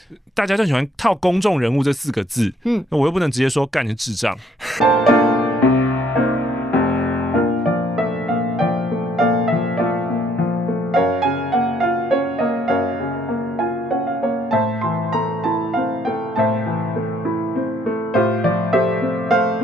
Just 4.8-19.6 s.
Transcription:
Already playing: A#1 A#2 A3 A#3 D4 F4 A#4 D5 G5
4.81 C5 A5
5.06 A3 A#3 D4 F4 D5
5.62 C2 C3
6.16 A#3 C4 D#4
6.73 F1 F2
7.34 A#2 D4 F4 A#4
7.66 F3 D5
7.98 A3 E5
8.28 A#2 F5
8.59 F3 D5 G5
8.92 A3
9.18 A#2 A4 D5 F5
9.48 E5
9.52 F3
9.77 A3 F4 A4 D5
10.10 A#2
10.38 F3
10.68 A3
10.94 F#2 A#4 C#5 F5
11.22 C#3 G#5
11.52 A#3 F#5
11.80 F4 F5
12.11 C#4 C#5
12.39 A#3 D#5
12.68 F#2 A#4 C#5 F5
13.00 C#3
13.29 A#3
13.59 F4 G#5
13.91 C#4 F#5
14.07 F5
14.23 A#3 C#5
14.51 A2 C5 E5 A5
14.81 E3 C6
15.13 A3 A#5
15.44 E4 A5
15.74 C4 F5
16.05 A3 G5
16.36 A2 C5 E5 A5
16.66 E3
16.96 A3
17.25 E4
17.56 C4
17.86 A3
18.14 A2 F4 G4 C5
18.44 F3 D5
18.73 A3 G4 C5 E5
19.02 C4
19.31 A3 C5 F5

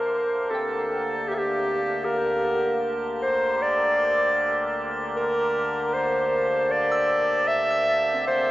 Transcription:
Already playing: D2 D3 A#3 G4 A#4 E5 A5
0.50 C4 G4 A4
0.54 G5
1.28 G4 E5
1.34 G4 A4
2.05 A#4
3.22 C5
3.62 D5
5.16 A#4
5.94 C5
6.71 D5
6.92 E6
7.48 E5
7.71 E6
8.14 C4
8.27 C5

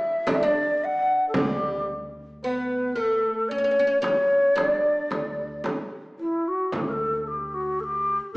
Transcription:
Already playing: E4 E5
0.27 D4 D5, darbuka tek, frame drum
0.34 E5
0.43 D4 D5
0.84 F#5
1.28 A4
1.34 D2 G3 G4, frame drum, darbuka dum
2.43 B3 B4 C5, darbuka ka
2.95 A3 A#4
2.99 A4
3.48 C#4 C#5 D5, darbuka ka
3.58 C#4
3.64 C#4
3.71 C#4
3.79 C#4
3.87 C#4
4.01 C#4 C#5, darbuka tek, frame drum
4.56 D4 C#5, darbuka tek, frame drum
4.67 D5
5.11 D2, darbuka tek, frame drum
5.64 darbuka tek, frame drum
6.19 E4, darbuka ka
6.47 F#4
6.72 D2 A4, frame drum
6.79 G4
6.88 A4 A#4
7.27 G4
7.53 F#4
7.80 G4 A4
8.33 A4

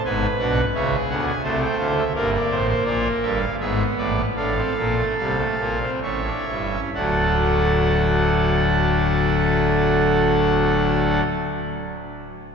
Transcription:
0.04 G#1 G#2 B3 B4 G#5
0.39 B1 B2 D4 F#5
0.74 C#2 C#3 C#4 G#4 E5
1.09 D2 D3 B3 F#5
1.26 G#5
1.43 C2 C3 A3 C5 A5
1.61 G5
1.78 D2 D3 F5
1.98 E5
2.15 G1 G2 A#3 A#4 D5
2.33 D5
2.50 A1 A2 C5
2.68 C5
2.85 A#1 A#2 A#4 D5
3.22 G1 G2 A4 E5
3.39 F5
3.59 G#1 G#2 B3 G#4 E5
3.97 A1 A2 B4 D5
4.36 A1 A2 D4 A4 F5
4.57 C4
4.77 A#1 A#2 A#3
4.97 A3
5.18 C2 C3 G3 F5
5.38 A3
5.58 A#1 A#2 A#3
5.81 C4
6.02 A1 A2 C#4 C#5 E5
6.25 D4
6.48 G1 G2 E4
6.70 C#4
6.94 D1 D2 F#3 A3 D4 A4 F#5

